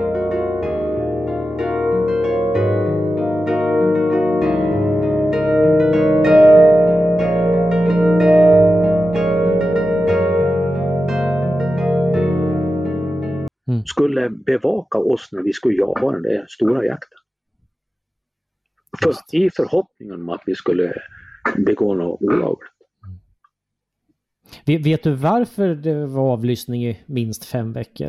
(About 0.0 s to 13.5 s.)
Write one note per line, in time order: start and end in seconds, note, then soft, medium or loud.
0.00 0.66 A#1 soft
0.00 0.66 F2 soft
0.00 0.31 F3 soft
0.00 0.66 G#3 soft
0.00 0.29 C#4 medium
0.00 0.31 F4 medium
0.00 0.61 G#4 soft
0.00 1.57 A#4 medium
0.00 0.66 C5 medium
0.00 0.42 C#5 medium
0.14 0.30 F#4 soft
0.31 1.25 C#4 soft
0.31 1.26 F4 soft
0.31 1.59 F#4 medium
0.62 2.57 D#2 soft
0.62 2.26 G#4 medium
0.95 2.57 A#2 soft
1.27 1.58 C#4 soft
1.27 1.58 F4 soft
1.58 2.23 C#4 soft
1.58 2.23 F4 medium
1.58 2.54 F#4 medium
1.58 3.45 A#4 medium
1.91 3.79 F#3 soft
2.08 2.34 C5 medium
2.23 2.57 C#4 soft
2.23 2.58 F4 soft
2.23 2.57 C#5 medium
2.54 4.45 G#2 medium
2.54 3.46 F#4 medium
2.54 4.40 G#4 medium
2.54 5.78 B4 medium
2.86 4.45 D#3 soft
3.17 3.45 A#3 soft
3.17 3.47 D#4 soft
3.46 4.09 A#3 soft
3.46 4.10 D#4 medium
3.46 3.94 F#4 medium
3.46 4.44 A#4 medium
3.80 4.44 F#3 soft
3.95 4.10 F#4 medium
4.10 4.44 A#3 soft
4.10 4.41 D#4 soft
4.10 4.44 F#4 medium
4.41 6.26 C#2 medium
4.41 5.01 D#4 medium
4.41 6.27 E4 medium
4.41 6.25 G#4 medium
4.72 6.26 G#2 soft
5.02 5.31 G#3 soft
5.02 5.31 D#4 soft
5.32 5.92 G#3 soft
5.32 5.93 D#4 medium
5.32 6.10 A#4 medium
5.63 6.27 E3 soft
5.80 6.27 B4 medium
5.93 6.86 G#3 soft
5.93 6.27 D#4 medium
5.93 7.17 C#5 medium
6.24 7.17 A#1 medium
6.24 7.19 G#4 medium
6.24 7.19 A#4 medium
6.24 7.90 D#5 loud
6.55 7.51 F3 soft
6.87 7.85 G#3 soft
6.87 8.82 C#4 soft
7.18 8.19 A#1 medium
7.18 8.20 G#4 medium
7.18 7.70 A#4 medium
7.18 9.13 C#5 medium
7.53 8.24 F3 soft
7.71 7.87 A#4 medium
7.86 8.82 G#3 soft
7.86 10.10 D#4 soft
7.90 8.20 A#4 medium
8.20 10.10 A#1 medium
8.20 9.14 G#4 medium
8.20 9.14 A#4 medium
8.20 10.09 D#5 medium
8.51 10.09 G#2 soft
8.83 9.12 G#3 soft
8.83 9.13 C#4 soft
9.13 9.74 G#3 soft
9.13 9.75 C#4 medium
9.13 10.07 G#4 medium
9.13 9.59 A#4 medium
9.13 10.06 C#5 medium
9.44 13.34 F#3 soft
9.61 9.74 A#4 medium
9.75 10.74 G#3 soft
9.75 12.84 C#4 soft
9.75 10.08 A#4 medium
10.07 12.12 F#2 medium
10.07 11.76 G#4 medium
10.07 11.58 A#4 medium
10.07 13.48 C#5 medium
10.39 12.16 C#3 soft
10.75 11.06 G#3 soft
10.75 11.07 A#3 soft
11.08 11.76 G#3 soft
11.08 11.76 A#3 soft
11.08 11.97 C5 medium
11.42 12.16 F3 soft
11.60 12.16 A#4 medium
11.77 12.16 G#3 soft
11.77 12.16 A#3 soft
11.77 12.16 G#4 medium
12.13 13.48 F#2 soft
12.13 13.48 D#4 soft
12.13 13.48 F#4 soft
12.13 13.48 A4 medium
12.49 13.48 C#3 soft
12.85 13.21 A3 soft
12.85 13.21 C#4 soft
13.22 13.48 A3 soft
13.22 13.48 C#4 soft